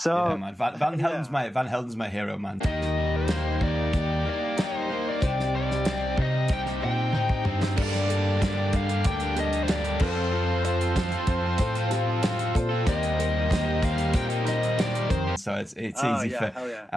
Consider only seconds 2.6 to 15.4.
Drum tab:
CC |----------------|----------------|x-------------x-|----------------|
HH |x---x---x---x---|x---x---x-------|-xx-x-xxxxxxxx--|--xxxxx-xxx-xxx-|
SD |-o--o-------o---|-o-oo----o-----o|-o--o-------o---|----o-----o-o---|
T1 |----------------|------------o---|----------------|----------------|
T2 |----------------|--------------o-|----------------|----------------|
BD |o-----o-o-------|o-----o-o----o--|o---o-o-o-----o-|----o-o-o-----o-|

CC |----------------|
HH |xxx-x-xxxxxxxxx-|
SD |----o-----o-o---|
T1 |----------------|
T2 |----------------|
BD |o---o-o-o-----o-|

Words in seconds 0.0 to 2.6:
So- yeah, man. Van, Van Helden's Yeah. my Van Helden's my hero, man.